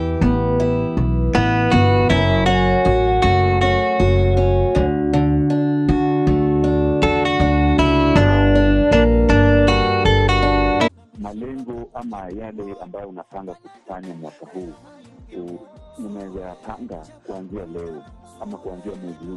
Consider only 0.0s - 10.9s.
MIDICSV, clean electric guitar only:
0, 0, Header, 1, 2, 480
1, 0, Start_track
1, 0, Tempo, 756620
1, 1335, Time_signature, 4, 2, 24, 8
1, 6906, End_track
2, 0, Start_track
2, 0, Title_t, "Clean electric guitar"
2, 0, Program_c, 0, 27
2, 856, Note_on_c, 0, 59, 96
2, 1089, Note_on_c, 0, 66, 100
2, 1103, Note_off_c, 0, 59, 0
2, 1328, Note_off_c, 0, 66, 0
2, 1331, Note_on_c, 0, 64, 95
2, 1556, Note_off_c, 0, 64, 0
2, 1562, Note_on_c, 0, 66, 113
2, 2038, Note_off_c, 0, 66, 0
2, 2046, Note_on_c, 0, 66, 103
2, 2274, Note_off_c, 0, 66, 0
2, 2293, Note_on_c, 0, 66, 98
2, 2750, Note_off_c, 0, 66, 0
2, 4460, Note_on_c, 0, 69, 89
2, 4599, Note_off_c, 0, 69, 0
2, 4601, Note_on_c, 0, 66, 93
2, 4939, Note_off_c, 0, 66, 0
2, 4941, Note_on_c, 0, 64, 89
2, 5180, Note_on_c, 0, 62, 110
2, 5187, Note_off_c, 0, 64, 0
2, 5656, Note_off_c, 0, 62, 0
2, 5663, Note_on_c, 0, 62, 92
2, 5727, Note_off_c, 0, 62, 0
2, 5898, Note_on_c, 0, 62, 99
2, 6142, Note_on_c, 0, 66, 111
2, 6145, Note_off_c, 0, 62, 0
2, 6363, Note_off_c, 0, 66, 0
2, 6379, Note_on_c, 0, 69, 94
2, 6524, Note_off_c, 0, 69, 0
2, 6527, Note_on_c, 0, 66, 102
2, 6856, Note_off_c, 0, 66, 0
2, 6859, Note_on_c, 0, 64, 105
2, 6906, Note_off_c, 0, 64, 0
2, 6906, End_track
0, 0, End_of_file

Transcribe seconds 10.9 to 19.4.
malengo ama yale ambayo unapanga kufanya mwaka huu unaweza yapanga kuanzia leo ama kuanzia mwezi huu.